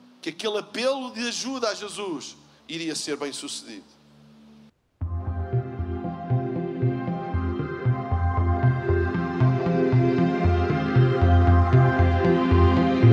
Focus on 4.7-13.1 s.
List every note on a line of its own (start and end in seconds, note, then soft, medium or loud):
5.01 5.23 F2 medium
5.01 13.12 G#3 medium
5.01 13.12 C4 medium
5.01 13.12 F4 medium
5.01 13.12 G4 medium
5.01 13.12 C5 medium
5.26 5.42 F2 medium
5.52 5.68 C3 medium
5.78 5.87 F2 medium
6.04 6.19 F3 medium
6.30 6.45 C3 medium
6.56 6.65 F3 medium
6.82 6.97 C3 medium
7.07 7.17 F3 medium
7.33 7.42 F2 medium
7.59 7.74 D#3 medium
7.85 8.00 C3 medium
8.11 8.34 F2 medium
8.37 8.52 F2 medium
8.63 8.78 C3 medium
8.89 8.98 F2 medium
9.15 9.30 F3 medium
9.40 9.56 C3 medium
9.66 9.75 F3 medium
9.92 10.07 C3 medium
10.18 10.27 F3 medium
10.44 10.53 F2 medium
10.70 10.85 D#3 medium
10.95 11.11 C3 medium
11.21 11.44 F2 medium
11.47 11.62 F2 medium
11.73 11.88 C3 medium
11.99 12.08 F2 medium
12.25 12.40 F3 medium
12.51 12.66 F2 medium
12.76 12.99 F3 medium
13.02 13.11 A#2 medium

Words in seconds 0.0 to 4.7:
que aquele apelo de ajuda a Jesus iria ser bem sucedido.